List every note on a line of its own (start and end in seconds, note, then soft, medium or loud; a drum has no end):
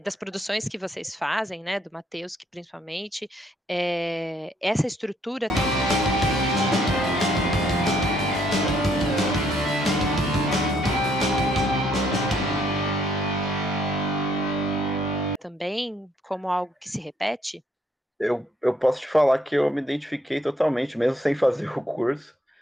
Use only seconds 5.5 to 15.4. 5.55 5.68 C2 loud
5.55 6.85 C3 medium
5.55 6.86 G3 loud
5.55 6.87 C4 loud
5.55 6.67 G5 medium
5.55 kick loud
5.55 open hi-hat medium
5.72 5.83 C2 medium
5.89 6.00 C2 medium
5.89 snare loud
5.89 open hi-hat medium
6.06 6.17 C2 medium
6.06 kick medium
6.22 6.45 C2 medium
6.22 kick loud
6.22 open hi-hat medium
6.54 6.65 G2 loud
6.54 snare medium
6.71 6.82 A2 loud
6.71 6.87 C3 medium
6.71 6.87 G3 medium
6.71 6.86 C4 loud
6.71 snare loud
6.86 7.01 F1 loud
6.86 8.00 F2 medium
6.86 8.01 C3 medium
6.86 8.02 F3 loud
6.86 7.04 C5 medium
6.86 kick loud
6.86 open hi-hat medium
7.02 7.17 F1 medium
7.02 7.17 E5 medium
7.02 open hi-hat medium
7.18 7.34 F1 medium
7.18 7.49 F5 medium
7.18 snare loud
7.18 open hi-hat medium
7.36 7.51 F1 medium
7.36 kick medium
7.36 open hi-hat medium
7.50 7.67 F1 medium
7.50 7.85 F5 medium
7.50 kick loud
7.50 open hi-hat medium
7.69 7.83 F2 medium
7.69 kick medium
7.69 open hi-hat medium
7.83 7.99 F1 medium
7.83 8.16 G5 medium
7.83 snare loud
7.83 open hi-hat medium
8.00 8.16 G1 medium
8.00 9.15 G2 medium
8.00 9.16 D3 loud
8.00 9.17 G3 loud
8.00 kick loud
8.00 open hi-hat medium
8.17 8.32 G1 medium
8.17 8.34 G5 medium
8.17 open hi-hat medium
8.31 8.48 G1 medium
8.31 8.63 E5 medium
8.31 open hi-hat medium
8.50 8.64 G1 medium
8.50 snare loud
8.50 open hi-hat medium
8.64 9.12 D5 medium
8.68 8.82 G1 medium
8.68 kick medium
8.68 open hi-hat medium
8.84 8.98 G1 medium
8.84 kick loud
8.84 open hi-hat medium
9.00 9.15 G1 medium
9.00 kick medium
9.00 open hi-hat medium
9.12 9.27 C5 medium
9.16 9.30 G1 medium
9.16 9.32 G2 medium
9.16 9.30 D3 medium
9.16 snare loud
9.16 open hi-hat medium
9.20 9.33 G3 medium
9.31 9.48 D2 medium
9.31 10.47 D3 medium
9.31 10.48 A3 medium
9.31 10.49 D4 medium
9.31 kick medium
9.31 open hi-hat medium
9.49 9.64 D2 medium
9.49 9.65 D5 medium
9.49 open hi-hat medium
9.65 9.80 D2 medium
9.65 9.82 E5 medium
9.65 open hi-hat medium
9.81 9.98 D2 medium
9.81 10.13 F#5 medium
9.81 open hi-hat medium
9.86 snare loud
10.01 10.15 D2 medium
10.01 kick medium
10.01 open hi-hat medium
10.13 10.48 A5 loud
10.18 10.31 D2 medium
10.18 kick loud
10.18 open hi-hat medium
10.34 10.48 D3 medium
10.34 kick medium
10.34 open hi-hat medium
10.48 10.79 D2 medium
10.48 10.65 D3 medium
10.48 10.66 A3 medium
10.48 10.84 F#5 medium
10.48 open hi-hat medium
10.53 10.67 D4 medium
10.53 snare loud
10.69 open hi-hat soft
10.84 11.00 C2 medium
10.84 12.09 C3 medium
10.84 12.10 G3 medium
10.84 12.10 C4 medium
10.84 11.88 G5 medium
10.84 kick loud
10.84 open hi-hat medium
11.02 11.17 C2 medium
11.02 open hi-hat soft
11.19 11.34 C2 medium
11.19 snare loud
11.19 open hi-hat medium
11.38 11.53 C2 medium
11.38 kick medium
11.38 open hi-hat medium
11.56 11.71 C2 medium
11.56 kick loud
11.56 snare medium
11.74 11.89 C2 medium
11.92 12.08 C2 medium
11.92 snare medium
12.11 12.27 A1 medium
12.11 12.30 C3 medium
12.11 12.30 G3 medium
12.11 12.29 C4 medium
12.11 snare medium
12.30 15.36 G1 medium
12.30 15.36 G2 medium
12.30 15.36 D3 medium
12.30 15.36 G3 medium
12.30 kick loud
12.30 crash medium